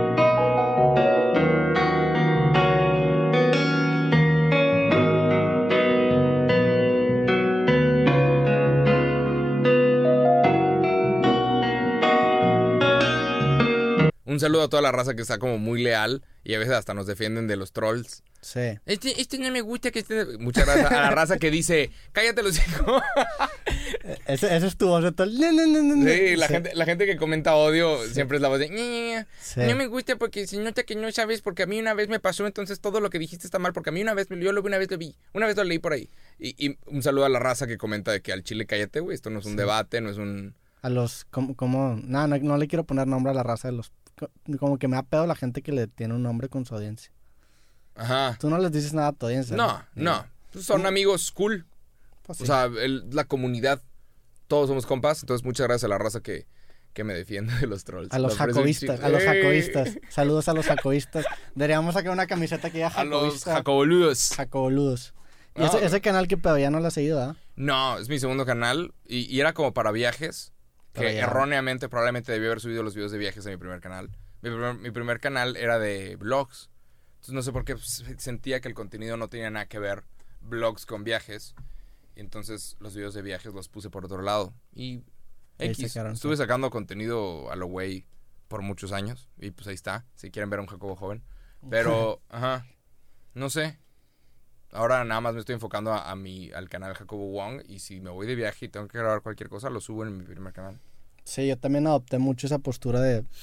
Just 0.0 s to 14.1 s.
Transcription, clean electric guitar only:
Already playing: B2 A#3 D#4 F#4
0.18 D#4
0.97 A#3
1.36 D#3
1.75 D#3 F#4
2.15 A#3
2.54 A#3 C#4 F#4
3.33 B3
3.53 C#4
4.12 A#3
4.52 C#4
4.91 G#2 D#4
5.31 F#3
5.70 F#3 B3 D#4
6.49 B3
7.28 F#3
7.68 B3
8.07 C#3 F4
8.47 G#3
8.86 G#3 B3 F4
9.65 B3
10.44 F#3
10.84 E4
11.24 F#4
11.63 A#3
12.02 A#3 D#4 F#4
12.81 C#4
13.01 D#4
13.60 A#3
13.99 D#3

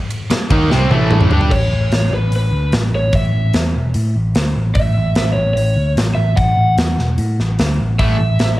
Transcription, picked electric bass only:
0.30 muted picked electric bass stroke
0.51 D#2
0.70 C2
0.90 A1
1.31 G2
1.52 A1
1.71 A1
1.92 A1
2.11 A1
2.32 A1
2.51 D2
2.73 A1
2.92 A1
3.13 A1
3.33 A1
3.54 E2
3.75 E1
3.95 A2
4.16 A1
4.36 D2
4.56 A1
4.75 A1
4.97 A1
5.16 A1
5.35 A1
5.55 A1
5.76 D2
5.96 A1
6.16 A1
6.37 A1
6.57 A1
6.77 E2
6.98 E1
7.18 A2
7.39 A1
7.59 D2
7.80 A1
7.99 A1
8.20 A1
8.40 A1

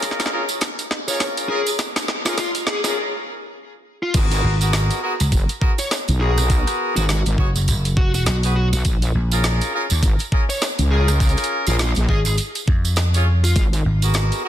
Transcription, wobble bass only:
4.14 G#1
5.32 F#1
6.08 B1
6.97 G#1
7.26 G#1
8.73 B1
8.85 A#1
10.03 G#1
10.79 C#2
11.67 A#1
11.97 A#1
13.56 G#1

